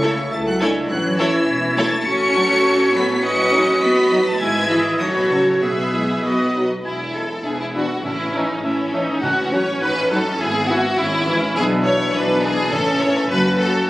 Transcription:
Already playing: double bass section C#2, cello section C#3, french horn section A3 E4, clarinet A4, flute section C#5, oboe E5, violin section C#6
0.02 viola section A3 E4, violin section A4 C#5
0.32 double bass section C#2, cello section A3, french horn section A3 E4, clarinet A4, oboe E5, flute section A5, violin section A6
0.47 cello section F#3, flute section F#5, violin section F#6
0.61 cello section G#3, viola section A3 E4, french horn section D4, violin section A4 C#5 G#6, flute section G#5
0.90 double bass section A1, french horn section E3 C#4, cello section F#3, clarinet E4, oboe C#5, flute section F#5, violin section F#6
1.19 cello section E3, viola section A3 E4, violin section A4 C#5 E6, flute section E5
1.48 double bass section E1
1.77 viola section A3 E4, cello section A3, violin section A4 C#5 A6, flute section A5
2.06 double bass section A1, viola section A3 F#4, cello section C#4, clarinet F#4, violin section A4 C#5 C#7, oboe C#5, flute section C#6
2.35 french horn section F#3 C#4
2.94 french horn section F#3 C#4, cello section B3, flute section B5, violin section B6
3.23 viola section F#3 F#4, cello section C#4, violin section B4 D#5 C#7, oboe D#5, flute section C#6
3.52 french horn section F#3 D#4
3.82 viola section F#3 F#4, cello section B3, violin section B4 D#5 B6, flute section B5
4.11 french horn section F#3 D#4
4.26 cello section A3, flute section A5, violin section A6
4.40 double bass section G#1, viola section G#3 E4, cello section G#3, clarinet E4, violin section B4 E5 G#6, oboe E5, flute section G#5
4.70 french horn section E3 E4, cello section E3, oboe D#5, flute section E5, violin section E6
5.00 double bass section A1, cello section D#3, viola section F#3 F#4, clarinet F#4, violin section A4 C#5 D#6, oboe C#5, flute section D#5
5.15 cello section B2, flute section B4, violin section B5
5.31 cello section C#3, french horn section F#3 C#4, flute section C#5, violin section C#6
5.62 double bass section B1, cello section B2, viola section B3 G#4, clarinet G#4, violin section G#4 E5 B5, flute section B4, oboe E5
5.94 french horn section G#3 E4
6.23 double bass section B1, viola section B3 F#4, clarinet F#4, violin section B4 D#5, oboe D#5
6.55 french horn section F#3 D#4
6.85 double bass section E1, cello section E2, clarinet E4, violin section E4 G#5, oboe G#5, flute section B5
7.01 violin section E5
7.14 french horn section G#3 E4, clarinet E4, violin section A4 G#5, oboe G#5, flute section B5
7.30 violin section E5
7.45 double bass section E1, cello section E2, viola section B3, clarinet D4, violin section G#4 E5, oboe E5, flute section B5
7.61 violin section E4 D5
7.74 french horn section E3 D4, clarinet D4, violin section F#4 E5, oboe E5, flute section B5
7.90 violin section D5
8.04 double bass section A1, timpani A2, cello section A2, clarinet C#4, viola section C#4, violin section E4 E5, oboe E5, flute section A5
8.19 violin section C#5
8.33 french horn section E3 C#4, clarinet C#4, violin section D#4 E5, oboe E5, flute section A5
8.49 violin section C#5
8.63 double bass section A1, cello section A2, clarinet C#4, violin section C#4 E5, viola section E4, oboe E5, flute section A5
8.79 violin section C#5
8.93 french horn section E3 C#4, clarinet C#4, viola section D#4, violin section E5, oboe E5, flute section A5
9.08 violin section C#5
9.23 double bass section A1, timpani A2, cello section A2, clarinet C#4, viola section C#4, violin section F#4 A4, oboe F#5, flute section A5
9.37 violin section C#5
9.51 french horn section F#3 C#4, clarinet C#4, violin section A4 C#5, oboe F#5, flute section A5
9.67 violin section C#5
9.81 double bass section A1, cello section A2, clarinet D#4, violin section B4 F#5, oboe F#5, flute section B5
9.96 violin section D#5
10.11 french horn section F#3 D#4, clarinet D#4, violin section A4 F#5, oboe F#5, flute section B5
10.26 violin section D#5
10.40 double bass section G#1, cello section G#2, viola section B3, clarinet E4, violin section G#4 G#5, oboe E5, flute section B5
10.55 violin section E5
10.69 french horn section E3 E4, clarinet E4, violin section F#4 G#5, oboe E5, flute section B5
10.84 violin section E5
10.98 double bass section G#1, cello section G#2, viola section C#4, violin section E4 G#5, clarinet E4, oboe E5, flute section B5
11.13 violin section E5
11.27 french horn section E3 E4, clarinet E4, oboe E5, violin section G#5, flute section B5
11.42 violin section E5
11.55 double bass section B1, cello section B2, french horn section E3 D4, viola section B3, clarinet D4, violin section G#4 E5, oboe E5, flute section B5
11.72 violin section D5
11.85 violin section C#5 E5
12.00 violin section D5
12.14 double bass section B1, cello section B2, viola section D4, clarinet D4, violin section B4 E5, oboe E5, flute section B5
12.29 violin section D5
12.44 violin section G#4 E5
12.58 violin section D5
12.72 double bass section A1, timpani A2, cello section A2, french horn section C#4, clarinet C#4, viola section C#4, violin section A4 E5, oboe E5, flute section A5
12.88 violin section C#5
13.02 violin section C#5 E5
13.16 violin section A4 C#5
13.30 double bass section F#1, cello section F#2, french horn section F#3, clarinet C#4, viola section F#4, violin section A4 B4, oboe F#5, flute section A5
13.46 violin section C#5
13.60 violin section A4
13.75 violin section C#5

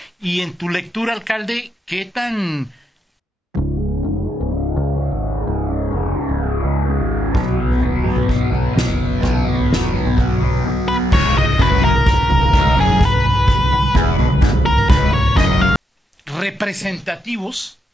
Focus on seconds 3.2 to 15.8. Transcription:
3.55 picked electric bass C#1, synth drone C#2, distorted electric guitar C#2 G#2 C#3
3.78 distorted electric guitar G#2 C#3
4.03 picked electric bass F1, distorted electric guitar C#2 G#2
4.07 distorted electric guitar C#3
4.26 distorted electric guitar G#2 C#3
4.41 picked electric bass C#1
4.50 distorted electric guitar C#2 G#2 C#3
4.73 picked electric bass C#2, distorted electric guitar C#3
4.77 distorted electric guitar G#2
4.95 distorted electric guitar C#2 G#2 C#3
5.12 picked electric bass G#1
5.42 distorted electric guitar C#2 G#2
5.47 picked electric bass C#1, distorted electric guitar C#3
5.68 distorted electric guitar G#2 C#3
5.92 picked electric bass F1, distorted electric guitar C#2 G#2
5.97 distorted electric guitar C#3
6.15 distorted electric guitar C#3
6.19 distorted electric guitar G#2
6.29 picked electric bass C#1
6.39 distorted electric guitar C#2 G#2 C#3
6.63 picked electric bass C#2, distorted electric guitar G#2 C#3
6.85 distorted electric guitar C#2 G#2 C#3
7.00 picked electric bass G#1
7.34 picked electric bass B1, distorted electric guitar B2 F#3 B3, kick, floor tom
7.57 distorted electric guitar F#3 B3
7.70 floor tom
7.81 picked electric bass D#1, distorted electric guitar B2 F#3 B3
8.05 distorted electric guitar F#3 B3, floor tom, mid tom
8.17 picked electric bass B1
8.27 distorted electric guitar B2 F#3 B3, kick
8.51 picked electric bass B1, distorted electric guitar F#3 B3, floor tom
8.74 distorted electric guitar B2 F#3 B3, snare, floor tom
8.88 picked electric bass F#1
9.21 picked electric bass B1, distorted electric guitar B2 F#3 B3, kick, floor tom
9.45 distorted electric guitar F#3 B3, mid tom
9.60 floor tom
9.70 picked electric bass D#1, distorted electric guitar B2 F#3, snare
9.74 distorted electric guitar B3
9.93 distorted electric guitar F#3 B3, floor tom, mid tom
10.06 picked electric bass B1
10.17 distorted electric guitar B2 F#3 B3, kick
10.40 picked electric bass B1, distorted electric guitar F#3 B3, floor tom
10.65 distorted electric guitar B2 F#3
10.69 distorted electric guitar B3
10.88 lead electric guitar B4
11.12 picked electric bass C#1, distorted electric guitar C#2, synth drone C#2, lead electric guitar C#5, kick, floor tom, crash
11.36 picked electric bass C#1, distorted electric guitar C#2, lead electric guitar D#5, floor tom
11.59 picked electric bass F#1, distorted electric guitar F#2, lead electric guitar B4, kick
11.71 floor tom
11.82 lead electric guitar A#4, high conga, low conga
11.94 picked electric bass C#1, distorted electric guitar C#2, high conga
12.06 kick, floor tom
12.29 picked electric bass C#1, distorted electric guitar C#2, floor tom, high conga
12.41 picked electric bass C#1, distorted electric guitar C#2
12.52 picked electric bass C#1, distorted electric guitar C#2, kick
12.65 floor tom, high conga
12.75 picked electric bass F#1, distorted electric guitar F#2, low conga
12.80 lead electric guitar G#4
12.89 mid tom, high conga
13.00 muted distorted electric guitar stroke, muted picked electric bass stroke, kick, floor tom
13.05 lead electric guitar B4
13.25 floor tom
13.48 kick
13.59 floor tom
13.72 muted picked electric bass stroke, muted distorted electric guitar stroke, low conga
13.83 high conga
13.95 picked electric bass E1, distorted electric guitar E2, kick, floor tom
14.18 picked electric bass B1, distorted electric guitar B2, floor tom, high conga
14.30 picked electric bass C#1, distorted electric guitar C#2
14.41 picked electric bass G#1, distorted electric guitar G#2, kick
14.53 picked electric bass C#1, distorted electric guitar C#2, floor tom, high conga
14.66 lead electric guitar A#4, low conga
14.77 mid tom, high conga
14.88 picked electric bass C#1, distorted electric guitar C#2, lead electric guitar B4, kick, floor tom
15.12 picked electric bass C#1, distorted electric guitar C#2, lead electric guitar C#5, floor tom
15.35 picked electric bass F#1, distorted electric guitar F#2, lead electric guitar D#5, kick
15.48 floor tom
15.60 lead electric guitar F5, high conga, low conga
15.71 distorted electric guitar C#2, high conga

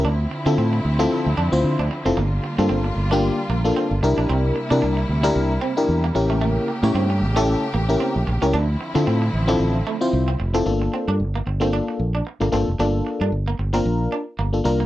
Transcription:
0.04 fingered electric bass D2, string section D3 F3 C4 E4, clean electric guitar D4
0.31 muted clean electric guitar stroke
0.46 fingered electric bass D3, fm electric piano C4 E4 F4 A4, clean electric guitar C4
0.58 fingered electric bass A2, clean electric guitar C4
0.73 muted clean electric guitar stroke
0.85 fingered electric bass D2
0.99 fm electric piano C4 E4 F4 A4, clean electric guitar C4
1.26 fingered electric bass D2
1.37 fingered electric bass F2, clean electric guitar D4
1.52 fingered electric bass D2, fm electric piano C4 E4 F4 C5
1.64 fingered electric bass D3
1.79 fingered electric bass D2, clean electric guitar D4
1.91 muted clean electric guitar stroke
2.05 fingered electric bass F1, fm electric piano C4 E4 F4 A4, clean electric guitar C4
2.17 fingered electric bass G1, string section G3 A#3 F4, clean electric guitar A#3
2.44 muted clean electric guitar stroke
2.58 fingered electric bass G2, fm electric piano A#3 D4 F4 A4, clean electric guitar C4
2.69 fingered electric bass G1, clean electric guitar C4
2.84 muted clean electric guitar stroke
2.96 fingered electric bass G1
3.11 fm electric piano A#3 D4 F4 G4, clean electric guitar D4
3.49 fingered electric bass A#1, clean electric guitar A#3
3.64 fm electric piano A#3 D4 F4 A4
3.76 clean electric guitar C4
3.91 fingered electric bass G1
4.03 fingered electric bass C2, string section C3 G3 A#3 E4, fm electric piano D4 E4 G4 A#4, muted clean electric guitar stroke
4.17 fingered electric bass A#1, clean electric guitar D4
4.29 fingered electric bass C2, clean electric guitar C4
4.56 muted clean electric guitar stroke
4.70 fingered electric bass C3, clean electric guitar D4, fm electric piano D4 E4 G4 A#4
4.82 fingered electric bass C2, clean electric guitar D4
4.97 muted clean electric guitar stroke
5.09 fingered electric bass D2
5.23 fm electric piano D4 E4 G4 A#4, clean electric guitar E4
5.36 fingered electric bass C2
5.61 clean electric guitar C4
5.77 fm electric piano D4 E4 G4 A#4
5.89 fingered electric bass E2
6.04 clean electric guitar A#3
6.15 fingered electric bass A1, string section C#3 A3 G4, fm electric piano C#4 E4 G4 A#4, muted clean electric guitar stroke
6.30 clean electric guitar A3
6.41 clean electric guitar A3
6.68 muted clean electric guitar stroke
6.83 fingered electric bass A2, clean electric guitar A#3, fm electric piano C#4 E4 G4 C#5
6.95 fingered electric bass G2, clean electric guitar C4
7.10 muted clean electric guitar stroke
7.21 fingered electric bass A1
7.36 fm electric piano C#4 E4 G4 A4, clean electric guitar C#4
7.74 fingered electric bass A1, clean electric guitar A#3
7.89 fm electric piano C#4 E4 G4 A#4
8.00 clean electric guitar C4
8.16 fingered electric bass A#1
8.27 fingered electric bass A#1, muted clean electric guitar stroke
8.42 fingered electric bass C#2, fm electric piano C#4 E4 G4 A#4, clean electric guitar C#4
8.53 fingered electric bass D2, string section D3 F3 C4 E4, clean electric guitar D4
8.81 muted clean electric guitar stroke
8.94 fingered electric bass D3, fm electric piano C4 E4 F4 A4, clean electric guitar C4
9.07 fingered electric bass A2, clean electric guitar C4
9.22 muted clean electric guitar stroke
9.34 fingered electric bass A1
9.48 fm electric piano C4 E4 F4 A4, clean electric guitar D4
9.60 fingered electric bass A1
9.87 clean electric guitar A3
10.01 fm electric piano C4 E4 F4 C5
10.13 fingered electric bass C2
10.28 clean electric guitar C4
10.39 fingered electric bass F1, muted clean electric guitar stroke
10.54 fm electric piano C4 E4 F4 A4, clean electric guitar C4
10.65 fingered electric bass G1, fm electric piano A#3 D4 F4 A4
10.82 muted clean electric guitar stroke
10.94 clean electric guitar C4
11.08 fingered electric bass G2, clean electric guitar D4
11.20 fingered electric bass G1
11.35 clean electric guitar A#3
11.46 fingered electric bass G1, muted clean electric guitar stroke
11.60 fm electric piano A#3 D4 F4 A4, clean electric guitar C4
11.73 clean electric guitar D4
11.88 muted clean electric guitar stroke
11.99 fingered electric bass A#1
12.15 clean electric guitar D4
12.27 muted clean electric guitar stroke
12.40 fingered electric bass G1, fm electric piano A#3 D4 F4 A4, clean electric guitar A#3
12.52 fingered electric bass G1, fm electric piano A#3 D4 F4 A4, clean electric guitar C4
12.68 fingered electric bass F1
12.79 fingered electric bass G1, fm electric piano A#3 D4 F4 A4, clean electric guitar D4
13.07 muted clean electric guitar stroke
13.21 fingered electric bass G2, clean electric guitar D4
13.32 fingered electric bass G1
13.48 clean electric guitar A#3
13.59 fingered electric bass G1, muted clean electric guitar stroke
13.73 fm electric piano A#3 D4 F4 A#4, clean electric guitar C4
13.85 fingered electric bass A#1
14.12 clean electric guitar D4
14.39 fingered electric bass G1, clean electric guitar A#3
14.53 fm electric piano A#3 D4 F4 A4
14.64 fingered electric bass C2, fm electric piano A#3 D4 F4 A#4, muted clean electric guitar stroke
14.80 clean electric guitar A#3

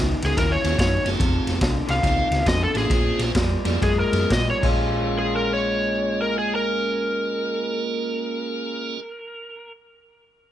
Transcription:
Already playing: fingered electric bass C#2, clean electric guitar F#2 D#3
0.22 fingered electric bass C#2, clean electric guitar F#2 D#3, electric slide guitar G#4, snare, ride
0.37 fingered electric bass D#2, clean electric guitar F#2 E3, electric slide guitar A#4, kick, snare, ride
0.52 electric slide guitar C#5
0.64 fingered electric bass D#2, tonewheel organ A#3 C#4 F4 F#4 G#4, snare, ride
0.78 clean electric guitar F#2 D#3, fingered electric bass F#2, electric slide guitar C#5, kick, snare, ride
1.04 fingered electric bass F#1, clean electric guitar F#2 D#3, tonewheel organ A3 C4 D#4 F4 G#4, snare, ride
1.19 fingered electric bass F1, clean electric guitar F2 C3, kick, snare, ride
1.47 fingered electric bass F1, snare, ride
1.61 fingered electric bass C2, clean electric guitar F2 D3, kick, snare, ride
1.87 fingered electric bass C2, clean electric guitar F2 D3, electric slide guitar F5, snare, ride
2.02 fingered electric bass C#2, clean electric guitar F2 D#3, tonewheel organ A3 C4 D#4 F4 G#4, kick, snare, ride
2.31 fingered electric bass C#2, snare, ride
2.45 clean electric guitar F2 D3, fingered electric bass F2, electric slide guitar D#5, kick, snare, ride
2.63 electric slide guitar A4
2.74 fingered electric bass A1, clean electric guitar F2 D3, tonewheel organ A#3 C4 C#4 F4 G#4, electric slide guitar G#4, snare, ride
2.90 fingered electric bass A#1, clean electric guitar A#2 F3, kick, snare, ride
3.19 fingered electric bass A#1, snare, ride
3.35 fingered electric bass F2, clean electric guitar A#2 G3, kick, snare, ride
3.65 fingered electric bass F2, clean electric guitar A#2 G3, tonewheel organ A#3 C4 C#4 F4 G#4, snare, ride
3.82 fingered electric bass F#2, clean electric guitar A#2 G#3, electric slide guitar G#4, kick, snare, ride
4.00 electric slide guitar A#4
4.12 fingered electric bass F#2, tonewheel organ A#3 C4 C#4 F4 G#4, snare, ride
4.29 clean electric guitar A#2 G3, fingered electric bass A#2, electric slide guitar D#5, kick, snare, ride
4.50 electric slide guitar C#5
4.61 fingered electric bass A#1, clean electric guitar A#2 G#3 C#4 F4, tonewheel organ A#3 C#4 F4, kick, crash
4.65 tonewheel organ G#4
5.19 electric slide guitar G#4
5.36 electric slide guitar A#4
5.53 electric slide guitar C#5
6.22 electric slide guitar A#4
6.39 electric slide guitar G#4
6.55 electric slide guitar A#4

